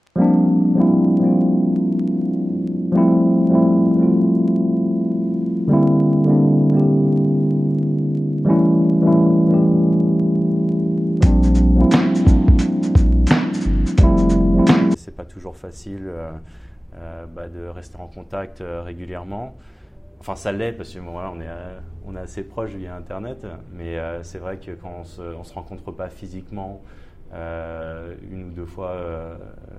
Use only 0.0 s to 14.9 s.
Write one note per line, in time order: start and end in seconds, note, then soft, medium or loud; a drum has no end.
0.16 0.63 F3 loud
0.16 0.64 G3 loud
0.16 0.65 A#3 loud
0.20 0.66 C4 medium
0.20 0.66 D4 loud
0.75 1.18 F3 medium
0.75 1.19 G3 medium
0.75 1.20 A#3 medium
0.75 1.20 C4 medium
0.80 1.21 E4 medium
1.20 2.48 F3 medium
1.20 2.49 G3 medium
1.20 2.50 A#3 medium
1.24 2.50 C4 medium
1.24 2.51 F4 medium
2.92 3.40 F3 loud
2.92 3.41 G3 medium
2.92 3.41 A3 loud
2.96 3.42 C4 medium
2.96 3.42 E4 loud
3.50 3.94 F3 medium
3.50 3.94 G3 medium
3.50 3.95 A3 medium
3.50 3.95 C4 medium
3.55 3.96 E4 medium
3.97 5.25 F3 medium
3.97 5.25 G3 medium
3.97 5.26 A3 medium
4.01 5.27 C4 medium
4.01 5.28 F4 medium
5.68 6.15 D3 loud
5.68 6.16 G3 loud
5.68 6.17 A#3 medium
5.72 6.18 C4 medium
5.72 6.18 E4 loud
6.25 6.69 D3 medium
6.25 6.70 G3 medium
6.25 6.71 A#3 medium
6.25 6.71 C4 medium
6.31 6.72 D4 medium
6.71 8.00 D3 medium
6.71 8.00 G3 medium
6.71 8.01 A#3 medium
6.75 8.02 C4 medium
6.75 8.02 G4 medium
8.45 8.92 E3 loud
8.45 8.93 G3 loud
8.45 8.93 A3 medium
8.49 8.94 C#4 loud
8.49 8.95 E4 loud
9.02 9.46 E3 medium
9.02 9.46 G3 medium
9.02 9.47 A3 medium
9.06 9.48 C#4 medium
9.06 9.48 E4 loud
9.48 10.76 E3 medium
9.48 10.77 G3 medium
9.48 10.78 A3 medium
9.52 10.78 C#4 medium
9.52 10.79 G4 medium
11.21 11.84 A#1 loud
11.21 11.68 F3 medium
11.21 11.68 G3 medium
11.21 11.69 A#3 medium
11.21 kick loud
11.21 closed hi-hat medium
11.21 shaker medium
11.25 11.70 C4 loud
11.25 11.71 D4 loud
11.43 shaker soft
11.55 shaker medium
11.76 12.20 F3 medium
11.76 12.21 G3 medium
11.76 12.22 A#3 medium
11.80 12.22 C4 medium
11.80 12.23 E4 loud
11.91 snare loud
11.91 closed hi-hat medium
11.91 shaker medium
12.15 shaker soft
12.23 13.51 F3 medium
12.23 13.52 G3 medium
12.23 13.52 A#3 medium
12.27 13.53 C4 medium
12.27 13.54 D4 medium
12.27 kick medium
12.27 shaker soft
12.48 12.60 A1 medium
12.48 kick medium
12.59 closed hi-hat medium
12.59 shaker medium
12.83 shaker soft
12.95 13.26 A#1 medium
12.95 kick medium
12.95 shaker soft
13.27 snare loud
13.27 closed hi-hat medium
13.27 shaker medium
13.54 shaker soft
13.61 shaker soft
13.65 13.84 G1 medium
13.86 shaker soft
13.98 14.60 F1 loud
13.98 14.44 F3 loud
13.98 14.45 G3 loud
13.98 14.46 A3 loud
13.98 kick loud
13.98 closed hi-hat medium
13.98 shaker medium
14.02 14.47 C4 medium
14.02 14.47 E4 loud
14.17 shaker soft
14.29 shaker medium
14.54 14.95 F3 medium
14.54 14.95 G3 medium
14.54 14.95 A3 medium
14.58 14.95 C4 medium
14.58 14.95 E4 loud
14.67 snare loud
14.67 closed hi-hat medium
14.67 shaker medium
14.91 shaker soft